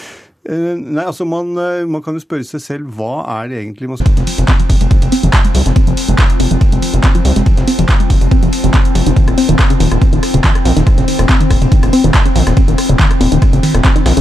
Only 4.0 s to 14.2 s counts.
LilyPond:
<<
  \new Staff \with { instrumentName = "Synth drone" } { \clef bass \time 4/4 \key f \minor \tempo 4 = 141 <f c'>1~ | <f c'>1~ | <f c'>1~ | <f c'>1~ |
<f c'>1~ | <f c'>1 | }
  \new Staff \with { instrumentName = "Synth arpeggio sound" } { \clef bass \time 4/4 \key f \minor r16 aes16 f16 r16 c'16 f16 r16 aes16 f16 r16 c'16 f16 r16 aes16 f16 r16 | c'16 f16 r16 aes16 f16 r16 c'16 f16 r16 aes16 f16 r16 c'16 f16 r16 aes16 | f16 r16 c'16 f16 r16 aes16 f16 r16 c'16 f16 r16 f16 c'16 r16 f16 ees16 | ees16 r16 c'16 ees16 r16 des16 ees16 r16 c'16 ees16 r16 des16 ees16 r16 c'16 ees16 |
r16 des16 ees16 r16 c'16 ees16 r16 des16 ees16 r16 c'16 ees16 r16 des16 ees16 r16 | c'16 ees16 r16 des16 ees16 r16 c'16 ees16 r16 des16 ees16 r16 c'16 ees16 r16 des16 | }
  \new Staff \with { instrumentName = "Analog synth bass" } { \clef bass \time 4/4 \key f \minor r16 f,,16 r16 f,,16 r8 f,,16 f,,16 r16 f,,16 r16 f,,16 r8 c,16 f,,16 | r16 f,,16 r16 f,,16 r8 f,,16 f,,16 r16 f,,16 r16 f,,16 r8 c,16 f,,16 | r16 f,,16 r16 f,,16 r8 f,,16 f,,16 r16 f,,16 r16 f,,16 r8 f,,16 f,,16 | r16 ees,,16 r16 ees,,16 r8 ees,,16 ees,,16 r16 ees,,16 r16 ees,,16 r8 bes,,16 ees,,16 |
r16 ees,,16 r16 ees,,16 r8 ees,,16 ees,,16 r16 ees,,16 r16 ees,,16 r8 bes,,16 ees,,16 | r16 ees,,16 r16 ees,,16 r8 ees,,16 ees,,16 r16 ees,,16 r16 ees,,16 r8 bes,,16 ees,,16 | }
  \new DrumStaff \with { instrumentName = "Drums" } \drummode { \time 4/4 <hh bd cymr>16 <hh sn>16 <hho cymr>16 <hh cymr>16 <hc hh bd cymr sn>16 hh16 <hho bd cymr>16 <hh cymr>16 <hh bd cymr>16 <hh cymr>16 <hho cymr>16 hh16 <hc hh bd cymr sn>16 hh16 <hho cymr>16 <hh sn>16 | <hh bd cymr>16 hh16 <hho cymr>16 hh16 <hc hh bd cymr sn>16 hh16 <hho cymr>16 hh16 <hh bd cymr>16 hh16 <hho cymr>16 hh16 <hc hh bd cymr sn>16 hh16 <hho cymr>16 <hh sn>16 | <hh bd cymr>16 <hh sn>16 <hho cymr>16 <hh cymr>16 <hc hh bd cymr sn>16 hh16 <hho bd cymr>16 <hh cymr>16 <hh bd cymr>16 <hh cymr>16 <hho cymr>16 hh16 <hc hh bd cymr sn>16 hh16 <hho cymr>16 hh16 | <hh bd cymr>16 <hh ss>16 <hho cymr>16 hh16 <hc hh bd cymr ss sn>16 hh16 <hho cymr>16 <hh ss>16 <hh bd cymr>16 hh16 <hho cymr ss>16 hh16 <hc hh bd cymr sn>16 <hh ss>16 <hho cymr>16 <hh sn>16 |
<hh bd cymr ss>16 <hh sn>16 <hho cymr>16 <hh cymr ss>16 <hc hh bd cymr sn>16 hh16 <hho bd cymr ss>16 <hh cymr>16 <hh bd cymr>16 <hh cymr ss>16 <hho cymr>16 hh16 <hc hh bd cymr ss sn>16 hh16 <hho cymr>16 <hh ss sn>16 | <hh bd cymr>16 hh16 <hho cymr ss>16 hh16 <hc hh bd cymr sn>16 <hh ss>16 <hho cymr>16 hh16 <hh bd cymr ss>16 hh16 <hho cymr>16 <hh ss>16 <hc hh bd cymr sn>16 hh16 <hho cymr ss sn>16 hh16 | }
>>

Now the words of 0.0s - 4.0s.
Nei, altså man, eh, man kan jo spørre seg selv hva er det egentlig man